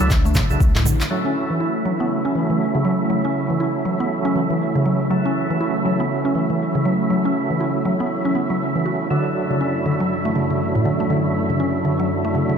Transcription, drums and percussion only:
0.10 kick, clap, muted conga, high conga, shaker
0.26 shaker
0.34 kick, clap, mid tom, high conga, low conga, shaker
0.50 shaker
0.60 kick, muted conga, shaker
0.76 clap
0.86 high conga, low conga, shaker
1.01 clap, muted conga, shaker

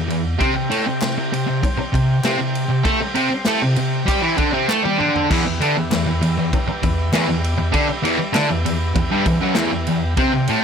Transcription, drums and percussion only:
0.10 ride
0.41 kick, ride
0.71 ride
1.02 snare, clap, ride
1.33 ride
1.63 kick, ride
1.94 kick, ride
2.24 snare, clap, ride
2.55 ride
2.85 kick, ride
3.15 ride
3.45 snare, clap, ride
3.76 ride
4.08 kick, clap, ride
4.38 kick, ride
4.68 snare, clap
4.85 high tom
5.00 mid tom
5.16 floor tom
5.31 kick, crash
5.61 ride
5.92 snare, clap, ride
6.22 ride
6.53 kick, ride
6.83 kick, ride
7.13 snare, clap, ride
7.44 ride
7.73 kick, ride
8.05 ride
8.35 snare, clap, ride
8.66 ride
8.95 kick, ride
9.26 kick, ride
9.55 snare, clap, ride
9.87 ride
10.17 kick, ride
10.47 ride

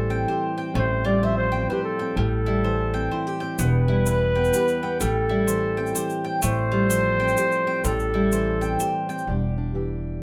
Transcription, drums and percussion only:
3.59 shaker
4.06 shaker
4.44 shaker
4.53 shaker
4.68 shaker
5.01 shaker
5.48 shaker
5.87 shaker
5.95 shaker
6.10 shaker
6.42 shaker
6.90 shaker
7.28 shaker
7.37 shaker
7.52 shaker
7.84 shaker
8.00 shaker
8.32 shaker
8.62 shaker
8.80 shaker
9.09 shaker
9.18 shaker

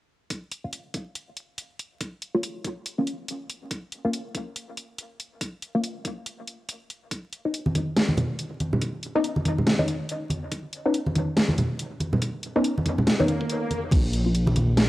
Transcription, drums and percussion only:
0.30 kick, closed hi-hat
0.52 closed hi-hat
0.73 closed hi-hat
0.94 kick, closed hi-hat
1.15 closed hi-hat
1.37 closed hi-hat
1.58 closed hi-hat
1.79 closed hi-hat
2.01 kick, closed hi-hat
2.22 closed hi-hat
2.43 closed hi-hat
2.64 kick, closed hi-hat
2.86 closed hi-hat
3.07 closed hi-hat
3.28 closed hi-hat
3.50 closed hi-hat
3.71 kick, closed hi-hat
3.92 closed hi-hat
4.13 closed hi-hat
4.35 kick, closed hi-hat
4.56 closed hi-hat
4.77 closed hi-hat
4.98 closed hi-hat
5.20 closed hi-hat
5.41 kick, closed hi-hat
5.62 closed hi-hat
5.83 closed hi-hat
6.05 kick, closed hi-hat
6.26 closed hi-hat
6.47 closed hi-hat
6.69 closed hi-hat
6.90 closed hi-hat
7.11 kick, closed hi-hat
7.33 closed hi-hat
7.54 closed hi-hat
7.66 high conga
7.75 kick, closed hi-hat, high conga
7.97 snare, closed hi-hat
8.09 high conga
8.17 closed hi-hat, low conga
8.39 closed hi-hat
8.60 closed hi-hat, high conga
8.73 low conga
8.81 kick, closed hi-hat
9.03 closed hi-hat
9.24 closed hi-hat
9.36 high conga
9.45 kick, closed hi-hat, high conga
9.58 low conga
9.67 snare, closed hi-hat
9.79 high conga
9.88 closed hi-hat
10.09 closed hi-hat
10.30 closed hi-hat, high conga
10.52 kick, closed hi-hat
10.73 closed hi-hat
10.94 closed hi-hat
11.06 high conga
11.15 kick, closed hi-hat, high conga
11.37 snare, closed hi-hat
11.49 high conga
11.58 closed hi-hat, low conga
11.79 closed hi-hat
12.00 closed hi-hat, high conga
12.13 low conga
12.22 kick, closed hi-hat
12.43 closed hi-hat
12.64 closed hi-hat
12.78 high conga
12.86 kick, closed hi-hat, high conga
12.98 low conga
13.07 snare, closed hi-hat
13.20 high conga
13.28 closed hi-hat
13.41 kick
13.49 closed hi-hat
13.71 closed hi-hat, high conga
13.91 kick, closed hi-hat, crash, muted conga
14.13 closed hi-hat
14.35 closed hi-hat
14.47 muted conga, high conga
14.56 closed hi-hat, high conga
14.77 snare, closed hi-hat

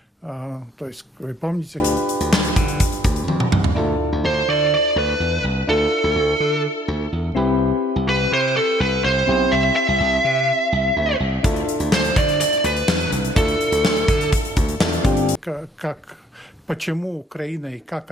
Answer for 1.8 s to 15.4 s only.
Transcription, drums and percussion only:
1.84 closed hi-hat
1.97 closed hi-hat
2.09 closed hi-hat
2.21 closed hi-hat
2.33 snare
2.45 closed hi-hat
2.56 kick, closed hi-hat
2.68 closed hi-hat
2.80 kick, closed hi-hat
2.92 closed hi-hat
3.04 kick, closed hi-hat
3.16 closed hi-hat
3.28 high tom
3.40 mid tom
3.52 mid tom
3.64 floor tom
11.44 kick, closed hi-hat
11.56 closed hi-hat
11.68 closed hi-hat
11.80 closed hi-hat
11.92 snare
12.04 closed hi-hat
12.16 kick, closed hi-hat
12.29 closed hi-hat
12.41 closed hi-hat
12.53 closed hi-hat
12.64 closed hi-hat
12.76 closed hi-hat
12.88 snare
13.00 closed hi-hat
13.12 closed hi-hat
13.25 closed hi-hat
13.36 kick, closed hi-hat
13.48 closed hi-hat
13.61 closed hi-hat
13.72 closed hi-hat
13.85 snare
13.96 closed hi-hat
14.08 kick, closed hi-hat
14.21 closed hi-hat
14.32 kick, closed hi-hat
14.45 closed hi-hat
14.56 kick, closed hi-hat
14.68 closed hi-hat
14.80 snare
14.93 closed hi-hat
15.05 kick, closed hi-hat
15.17 closed hi-hat
15.29 closed hi-hat

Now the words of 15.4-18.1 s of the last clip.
как, как, почему Украина и как